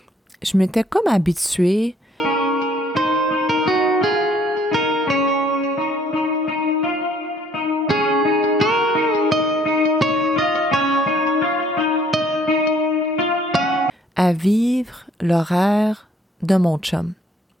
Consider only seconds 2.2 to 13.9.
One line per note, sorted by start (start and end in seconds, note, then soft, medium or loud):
2.20 2.96 A#4 medium
2.24 2.94 C#4 medium
2.95 3.29 D#4 medium
2.95 3.49 C5 medium
3.30 3.64 D#4 medium
3.49 3.67 A#4 medium
3.66 4.01 D#4 medium
3.66 4.03 F#4 medium
4.01 4.71 F4 medium
4.01 4.75 G#4 medium
4.71 5.07 D#4 medium
4.71 5.09 A#4 medium
5.07 5.77 C#4 medium
5.07 7.51 C#5 medium
5.77 6.12 D#4 medium
6.13 6.46 D#4 medium
6.48 6.83 D#4 medium
6.83 7.54 F4 medium
7.54 7.89 D#4 medium
7.89 8.24 C#4 medium
7.89 8.62 G#4 medium
8.25 8.60 D#4 medium
8.60 8.95 F#4 medium
8.60 9.14 A#4 medium
8.95 9.64 D#4 medium
9.14 9.32 G#4 medium
9.32 10.02 D#5 loud
9.65 10.36 D#4 medium
10.02 10.38 C#5 loud
10.36 10.71 F4 medium
10.36 10.73 D#5 medium
10.71 11.06 C#4 loud
10.71 12.13 C#5 loud
11.06 11.42 D#4 medium
11.41 11.77 F4 medium
11.77 12.46 D#4 medium
12.14 13.15 D#5 medium
12.47 13.18 D#4 medium
13.18 13.54 F4 medium
13.54 13.89 C#4 medium
13.54 13.90 F#5 loud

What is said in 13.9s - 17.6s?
à vivre l'horaire de mon chum.